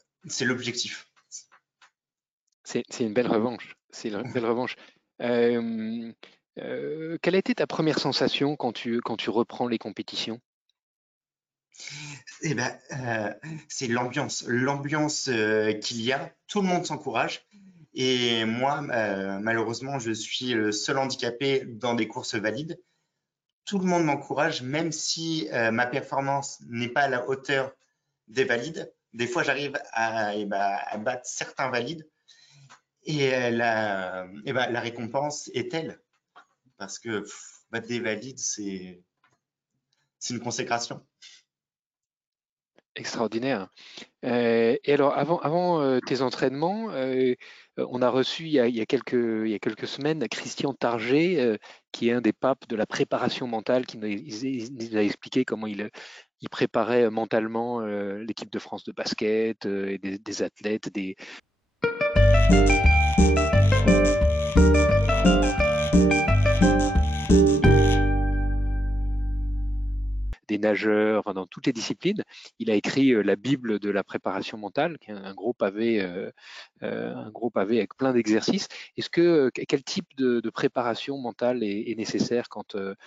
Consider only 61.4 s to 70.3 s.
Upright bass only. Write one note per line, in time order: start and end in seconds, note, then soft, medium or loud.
62.16 62.71 G1 medium
62.84 63.11 D2 medium
63.18 63.46 D2 medium
63.53 64.08 G1 medium
64.21 64.49 D2 medium
64.56 64.83 D2 medium
64.89 65.44 G1 medium
65.58 65.86 D2 medium
65.93 66.20 D2 medium
66.28 66.83 G1 medium
66.95 67.23 D2 medium
67.29 67.57 D2 medium
67.64 70.33 G1 medium